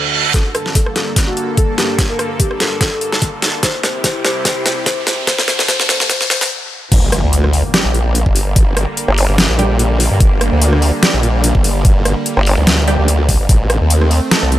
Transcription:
Already playing: D2 D3 F#4 A4 D5, reverse cymbal
0.34 G2 D3 A#3 A4, kick, snare, closed hi-hat, riser
0.55 A4, cross-stick, closed hi-hat
0.66 snare
0.75 A4, kick, closed hi-hat
0.86 cross-stick
0.96 A4, snare, closed hi-hat
1.16 kick, snare, closed hi-hat
1.27 F#4
1.37 closed hi-hat
1.57 A4, kick, closed hi-hat
1.78 G4, snare, closed hi-hat
1.99 kick, snare, closed hi-hat
2.10 A#4
2.19 cross-stick, closed hi-hat
2.40 G4, kick, closed hi-hat
2.51 cross-stick
2.60 A4, snare, closed hi-hat
2.81 A4, kick, snare, closed hi-hat
3.01 closed hi-hat
3.12 snare
3.22 kick, closed hi-hat
3.42 snare, closed hi-hat
3.63 C2 C3 E4 G4 C5, kick, snare, closed hi-hat
3.83 C5, snare, closed hi-hat
4.04 C5, kick, snare, closed hi-hat
4.24 C5, snare, closed hi-hat
4.45 C5, kick, snare, closed hi-hat
4.66 C5, snare, closed hi-hat
4.86 C5, kick, snare, closed hi-hat
5.07 C5, snare, closed hi-hat
5.27 D2 D3 F#4 A4 C5, kick, snare, closed hi-hat
5.38 snare
5.48 C5, snare, closed hi-hat
5.59 snare
5.68 C5, kick, snare, closed hi-hat
5.80 snare
5.89 C5, snare, closed hi-hat
6.00 snare
6.09 C5, kick, snare, closed hi-hat
6.21 snare
6.30 C5, snare, closed hi-hat
6.41 snare
6.92 G1 D3 G3 A#3, kick, closed hi-hat, crash, impact
7.12 cross-stick, closed hi-hat
7.23 D2
7.33 closed hi-hat
7.44 cross-stick
7.53 open hi-hat
7.74 G3 D4 G4, snare, closed hi-hat
7.85 A#1
7.94 closed hi-hat
8.15 closed hi-hat
8.26 G1, kick
8.36 open hi-hat
8.56 G1, kick, closed hi-hat
8.77 cross-stick, closed hi-hat
8.97 closed hi-hat
9.08 G1, cross-stick
9.18 open hi-hat
9.29 G1
9.38 snare, closed hi-hat
9.49 A#1
9.59 G3 D4 G4, closed hi-hat
9.79 closed hi-hat
10.00 open hi-hat
10.11 G2
10.20 G1, kick, closed hi-hat
10.41 cross-stick, closed hi-hat
10.52 D2
10.62 closed hi-hat
10.73 cross-stick
10.82 open hi-hat
11.03 G3 D4 G4, snare, closed hi-hat
11.14 A#1
11.23 closed hi-hat
11.44 closed hi-hat
11.55 G1, kick
11.64 open hi-hat
11.85 G1, kick, closed hi-hat
12.05 cross-stick, closed hi-hat
12.26 closed hi-hat
12.37 G1, cross-stick
12.46 open hi-hat
12.58 D2
12.67 snare, closed hi-hat
12.88 G3 D4 G4, closed hi-hat
12.99 D2
13.08 closed hi-hat
13.29 kick, open hi-hat
13.40 G1
13.49 A1 D#3 A3 C4, kick, closed hi-hat
13.70 cross-stick, closed hi-hat
13.81 D#2
13.90 closed hi-hat
14.01 cross-stick
14.11 open hi-hat
14.31 A3 D#4 A4, snare, closed hi-hat
14.43 C2
14.52 closed hi-hat

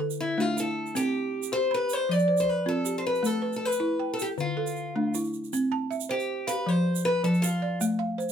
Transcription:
Already playing: D3
0.00 A4
0.10 shaker
0.20 E4
0.38 A3 D4 F4
0.57 E4 A4, shaker
0.86 shaker
0.95 C4 G4, shaker
1.43 shaker
1.52 G4 C5
1.71 B4 B5
1.89 C5, shaker
2.09 F3 D5
2.19 shaker
2.28 C5
2.37 C5, shaker
2.49 B4
2.66 C4 F4 A4
2.85 G4, shaker
2.98 C5
3.06 B4
3.15 shaker
3.23 A3 A4, shaker
3.42 B4
3.53 A4, shaker
3.65 B4
3.72 shaker
3.80 E4
4.00 G5
4.14 A4
4.19 G4, shaker
4.38 D3 F4, shaker
4.57 A4
4.67 shaker
4.76 shaker
4.96 A3 D4
5.14 E4, shaker
5.33 shaker
5.44 shaker
5.53 C4, shaker
5.72 A5
5.91 E5, shaker
6.00 shaker
6.09 G4 C5
6.20 shaker
6.47 B4 F5, shaker
6.66 F3 C5
6.95 shaker
7.05 B4
7.24 F3 A4, shaker
7.34 shaker
7.42 F4, shaker
7.62 D5
7.81 A3, shaker
7.99 F5
8.18 C5, shaker

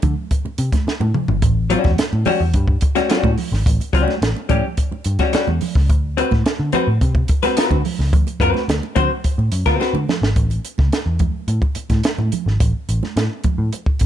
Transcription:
0.02 D3, kick, closed hi-hat, high conga, low conga
0.31 kick, closed hi-hat
0.45 muted picked electric bass stroke, muted conga
0.58 C3, closed hi-hat
0.72 kick, snare, closed hi-hat, high conga
0.87 muted picked electric bass stroke, snare, muted conga
1.00 A2, high tom, high conga
1.14 mid tom, low conga
1.28 G#1, floor tom
1.42 A1, kick, closed hi-hat
1.70 G3 C#4 F#4, closed hi-hat
1.84 E2, kick, snare, high conga
1.98 muted picked electric bass stroke, snare, closed hi-hat, muted conga
2.13 A2, muted conga
2.25 G3 C#4 F#4, open hi-hat, high conga, low conga
2.41 E2
2.54 G2, kick, closed hi-hat
2.68 kick
2.81 kick, closed hi-hat
2.95 G3 C#4 F#4, snare, closed hi-hat, high conga
3.09 G3 C#4 F#4, snare, closed hi-hat, muted conga
3.23 A2, kick, muted conga, high conga
3.38 open hi-hat, low conga
3.52 G#1, snare
3.66 A1, kick, closed hi-hat, muted conga
3.80 closed hi-hat, muted conga
3.93 C#2 G3 C#4 F#4, kick, closed hi-hat
4.08 snare, high conga
4.22 A1, snare, closed hi-hat
4.36 muted conga
4.49 A2 G3 C#4 G4, kick, closed hi-hat, high conga, low conga
4.77 kick, closed hi-hat
4.92 muted picked electric bass stroke, muted conga
5.04 G2, closed hi-hat
5.19 G3 C#4 F#4, kick, snare, closed hi-hat, high conga
5.33 G3 C#4 F#4, muted picked electric bass stroke, snare, closed hi-hat
5.48 E2, high conga
5.61 open hi-hat, low conga
5.75 C#2, kick, snare
5.90 D2, kick, closed hi-hat
6.17 C4 F#4 B4, closed hi-hat
6.31 A2, kick, snare, high conga
6.46 muted picked electric bass stroke, snare, closed hi-hat, muted conga
6.59 D3
6.72 C4 F#4 B4, closed hi-hat, high conga, low conga
6.87 A2
7.01 C3, kick, closed hi-hat
7.15 kick, muted conga
7.28 kick, closed hi-hat
7.43 C4 F#4 B4, snare, closed hi-hat, high conga
7.57 C4 F#4 B4, snare, closed hi-hat, muted conga
7.71 D3, kick, muted conga, high conga
7.85 open hi-hat, low conga
7.99 C#2, snare
8.13 D2, kick, closed hi-hat, low conga
8.27 closed hi-hat, muted conga
8.40 F#2 C4 F#4 B4, kick, closed hi-hat
8.54 snare, high conga
8.68 D2, snare, closed hi-hat, muted conga
8.83 muted conga
8.95 D3 C4 F#4 C5, kick, closed hi-hat, high conga, low conga
9.24 kick, closed hi-hat
9.38 A2, muted conga
9.52 F#2, closed hi-hat
9.66 D2 C4 F#4 B4, kick, snare, closed hi-hat, high conga
9.80 C4 F#4 B4, snare, muted conga
9.94 D3, muted conga, high conga
10.09 snare, low conga
10.22 G#1, snare
10.36 A1, kick, closed hi-hat
10.50 closed hi-hat, muted conga
10.65 closed hi-hat
10.78 C#2, kick, snare, high conga
10.92 snare, closed hi-hat
11.06 E2
11.19 kick, closed hi-hat, high conga, low conga
11.48 A2, closed hi-hat, muted conga
11.62 kick, muted conga
11.75 muted picked electric bass stroke, closed hi-hat
11.90 A2, kick, snare, closed hi-hat, high conga
12.04 snare, closed hi-hat
12.18 A2, high conga
12.32 closed hi-hat, low conga
12.46 G#1, snare
12.60 A1, kick, closed hi-hat, muted conga
12.89 A1, closed hi-hat
13.03 snare, high conga
13.16 A2, snare, closed hi-hat
13.44 muted picked electric bass stroke, kick, closed hi-hat, high conga, low conga
13.58 A2
13.73 closed hi-hat, muted conga
13.86 kick
13.99 A1, kick, closed hi-hat

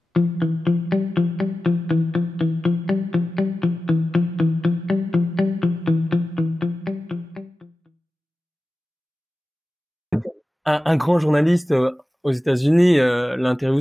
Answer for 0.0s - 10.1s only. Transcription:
0.16 F3
0.42 E3
0.67 F3
0.92 G3
1.17 F3
1.40 G3
1.66 F3
1.91 E3
2.15 F3
2.41 E3
2.65 F3
2.89 G3
3.14 F3
3.38 G3
3.63 F3
3.89 E3
4.15 F3
4.40 E3
4.65 F3
4.90 G3
5.14 F3
5.39 G3
5.63 F3
5.88 E3
6.12 F3
6.38 E3
6.62 F3
6.87 G3
7.11 F3
7.36 G3
7.61 F3
7.86 E3

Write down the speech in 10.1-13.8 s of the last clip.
Et donc, un, un, grand journaliste euh, aux États-Unis, euh, l'interview